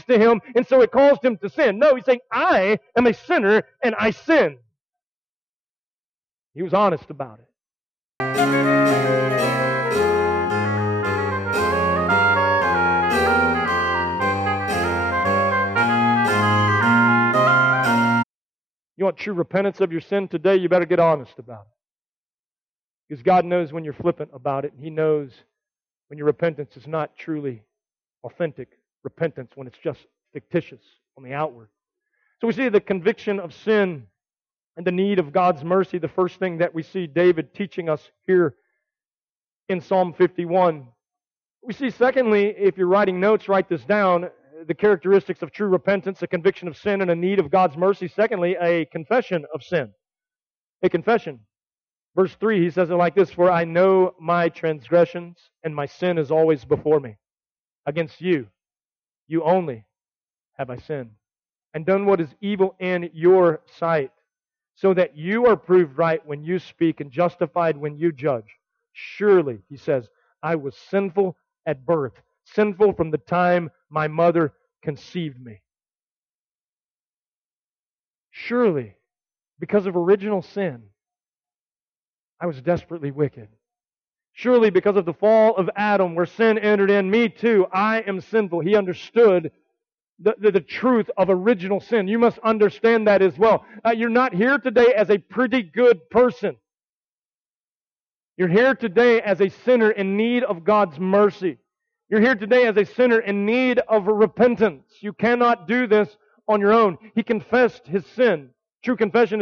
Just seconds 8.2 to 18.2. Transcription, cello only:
8.20 8.38 C3 medium
8.39 8.93 C#3 medium
8.91 9.42 C3 medium
9.43 9.95 C3 medium
9.96 10.49 F2 medium
10.50 11.03 G#2 medium
11.04 11.56 G2 medium
11.57 12.11 F2 medium
12.10 12.62 G2 medium
12.63 13.14 F2 medium
13.15 13.66 E2 medium
13.67 14.19 F2 medium
14.20 14.71 G2 medium
14.72 15.24 F2 medium
15.25 15.78 G2 medium
15.76 16.29 A#2 medium
16.30 16.80 G#2 medium
16.82 17.33 A#2 medium
17.34 17.88 C3 medium
17.86 18.24 A#2 medium

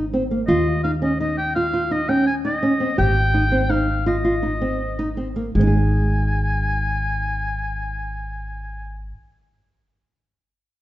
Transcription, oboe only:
0.47 0.81 D#5 medium
0.84 0.92 F5 medium
1.03 1.19 D#5 medium
1.20 1.37 D#5 medium
1.38 1.54 G5 loud
1.55 1.93 F5 loud
1.92 2.10 D#5 loud
2.09 2.26 G5 loud
2.27 2.35 G#5 loud
2.46 2.95 D#5 loud
2.98 3.72 G5 loud
3.70 4.06 F5 loud
4.07 5.14 D#5 medium
5.57 8.99 G#5 loud

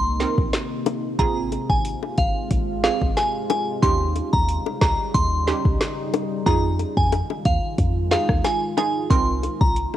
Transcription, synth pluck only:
0.20 0.40 C4 medium
0.20 0.40 D#4 medium
0.20 0.41 A#4 medium
1.19 1.80 C4 medium
1.19 1.80 F4 medium
1.19 1.80 G#4 loud
2.84 3.04 C4 medium
2.84 3.04 F4 medium
2.84 3.04 G#4 medium
3.83 4.44 C#4 loud
3.83 4.44 D#4 medium
3.83 4.44 G4 loud
5.47 5.68 C#4 medium
5.47 5.68 D#4 medium
5.47 5.68 G4 medium
6.46 7.07 D#4 loud
6.46 7.07 F4 medium
6.46 7.08 G#4 loud
8.11 8.31 D#4 medium
8.11 8.32 F4 medium
8.11 8.32 G#4 medium
8.77 9.08 D#4 medium
8.77 9.08 F4 medium
8.77 9.08 G#4 medium
9.10 9.71 C4 loud
9.10 9.71 D#4 medium
9.10 9.71 A#4 loud

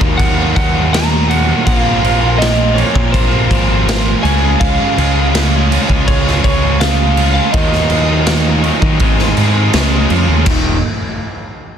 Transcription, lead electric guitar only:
0.00 0.23 C#5 medium
0.17 0.53 F#5 loud
0.56 0.90 F#5 loud
0.93 1.27 A#5 loud
1.29 1.64 F#5 medium
1.67 2.36 F5 loud
2.38 2.77 D#5 loud
2.74 3.12 C#5 medium
3.12 4.26 C5 medium
4.23 4.61 G#5 medium
4.60 6.03 F5 loud
6.07 6.43 C#5 medium
6.44 6.78 C#5 medium
6.80 7.32 F5 loud
7.34 7.52 F5 medium
7.52 8.99 D#5 loud

